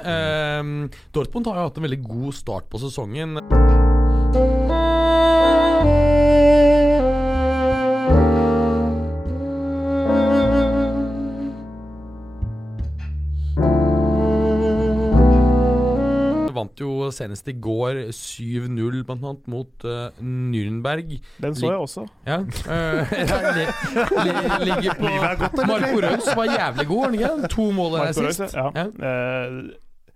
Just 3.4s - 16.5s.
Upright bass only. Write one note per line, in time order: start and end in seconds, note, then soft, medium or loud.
3.50 5.77 A#1 medium
5.81 7.30 F1 medium
7.34 7.70 D2 soft
7.71 8.08 A#2 medium
8.10 9.22 D#2 medium
9.26 10.39 E2 medium
10.43 12.37 A#1 medium
12.42 12.77 A2 soft
12.79 14.71 D2 medium
14.75 15.10 C2 soft
15.12 16.48 B1 medium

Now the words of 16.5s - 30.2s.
Vant jo senest i går 7-0 blant annet mot Nürnberg. Den så jeg også. Ja. eh, li, li, ligger på Marco Reus var jævlig god, var han ikke? To mål der sist. ja. Ja.